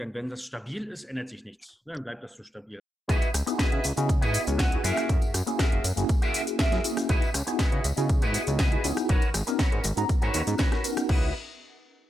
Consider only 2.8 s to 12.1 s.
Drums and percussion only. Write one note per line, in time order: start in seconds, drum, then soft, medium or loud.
3.09 kick loud
3.09 closed hi-hat medium
3.09 tambourine medium
3.09 shaker soft
3.22 closed hi-hat soft
3.22 tambourine soft
3.34 cross-stick medium
3.34 open hi-hat loud
3.34 tambourine medium
3.34 shaker medium
3.47 closed hi-hat soft
3.47 tambourine soft
3.47 shaker soft
3.59 kick loud
3.59 snare loud
3.59 closed hi-hat medium
3.59 tambourine medium
3.59 shaker soft
3.72 closed hi-hat soft
3.84 open hi-hat medium
3.84 tambourine medium
3.84 shaker medium
3.97 closed hi-hat soft
3.97 tambourine soft
3.97 shaker soft
4.09 kick loud
4.09 closed hi-hat medium
4.09 tambourine soft
4.09 shaker soft
4.22 closed hi-hat soft
4.22 tambourine soft
4.34 open hi-hat loud
4.34 tambourine loud
4.34 shaker medium
4.47 closed hi-hat soft
4.47 tambourine soft
4.47 shaker soft
4.59 kick loud
4.59 snare loud
4.59 closed hi-hat medium
4.59 tambourine medium
4.59 shaker soft
4.72 closed hi-hat soft
4.84 open hi-hat loud
4.84 tambourine medium
4.84 shaker medium
4.96 cross-stick medium
4.96 closed hi-hat soft
4.96 tambourine soft
4.96 shaker soft
5.09 kick loud
5.09 closed hi-hat medium
5.09 tambourine soft
5.09 shaker soft
5.22 closed hi-hat soft
5.22 tambourine soft
5.34 cross-stick medium
5.34 open hi-hat loud
5.34 tambourine medium
5.34 shaker medium
5.47 closed hi-hat soft
5.47 tambourine soft
5.47 shaker soft
5.59 kick loud
5.59 snare loud
5.59 closed hi-hat medium
5.59 tambourine medium
5.59 shaker soft
5.72 closed hi-hat soft
5.84 open hi-hat loud
5.84 tambourine loud
5.84 shaker medium
5.97 closed hi-hat soft
5.97 tambourine soft
5.97 shaker soft
6.09 kick loud
6.09 closed hi-hat medium
6.09 tambourine medium
6.09 shaker soft
6.22 closed hi-hat soft
6.22 tambourine soft
6.34 open hi-hat loud
6.34 tambourine loud
6.34 shaker medium
6.47 closed hi-hat soft
6.47 tambourine soft
6.47 shaker soft
6.59 kick loud
6.59 snare loud
6.59 closed hi-hat medium
6.59 tambourine medium
6.59 shaker soft
6.72 snare soft
6.72 closed hi-hat soft
6.84 open hi-hat loud
6.84 tambourine loud
6.84 shaker medium
6.97 cross-stick medium
6.97 closed hi-hat soft
6.97 tambourine soft
6.97 shaker soft
7.09 kick loud
7.09 closed hi-hat medium
7.09 tambourine medium
7.09 shaker soft
7.22 closed hi-hat soft
7.22 tambourine soft
7.34 cross-stick medium
7.34 open hi-hat loud
7.34 tambourine loud
7.34 shaker medium
7.47 closed hi-hat soft
7.47 tambourine soft
7.47 shaker soft
7.59 kick loud
7.59 snare loud
7.59 closed hi-hat medium
7.59 tambourine medium
7.59 shaker soft
7.72 closed hi-hat soft
7.84 open hi-hat loud
7.84 tambourine loud
7.84 shaker medium
7.97 closed hi-hat soft
7.97 tambourine soft
7.97 shaker soft
8.09 kick loud
8.09 closed hi-hat medium
8.09 tambourine medium
8.09 shaker soft
8.22 closed hi-hat soft
8.22 tambourine soft
8.34 open hi-hat loud
8.34 tambourine loud
8.34 shaker medium
8.47 closed hi-hat soft
8.47 tambourine soft
8.47 shaker soft
8.59 kick loud
8.59 snare loud
8.59 closed hi-hat medium
8.59 tambourine medium
8.59 shaker soft
8.72 closed hi-hat soft
8.84 open hi-hat loud
8.84 tambourine medium
8.84 shaker medium
8.97 cross-stick medium
8.97 closed hi-hat soft
8.97 tambourine soft
8.97 shaker soft
9.09 kick loud
9.09 closed hi-hat medium
9.09 tambourine medium
9.09 shaker soft
9.22 closed hi-hat soft
9.22 tambourine soft
9.34 cross-stick medium
9.34 open hi-hat loud
9.34 tambourine loud
9.34 shaker medium
9.47 closed hi-hat soft
9.47 tambourine soft
9.47 shaker soft
9.59 kick loud
9.59 snare loud
9.59 closed hi-hat medium
9.59 tambourine medium
9.59 shaker soft
9.72 closed hi-hat soft
9.84 open hi-hat loud
9.84 tambourine loud
9.84 shaker medium
9.97 closed hi-hat soft
9.97 tambourine soft
9.97 shaker soft
10.09 kick loud
10.09 closed hi-hat medium
10.09 tambourine medium
10.09 shaker soft
10.22 closed hi-hat soft
10.22 tambourine soft
10.34 open hi-hat loud
10.34 tambourine loud
10.34 shaker medium
10.47 closed hi-hat soft
10.47 tambourine soft
10.47 shaker soft
10.58 kick loud
10.58 snare loud
10.58 closed hi-hat medium
10.58 tambourine medium
10.58 shaker soft
10.72 cross-stick medium
10.72 snare soft
10.72 closed hi-hat soft
10.84 open hi-hat loud
10.84 tambourine medium
10.84 shaker medium
10.97 cross-stick medium
10.97 closed hi-hat soft
10.97 tambourine soft
10.97 shaker soft
11.09 kick loud
11.09 crash medium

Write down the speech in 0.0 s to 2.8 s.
Denn wenn das stabil ist, ändert sich nichts. Dann bleibt das so stabil.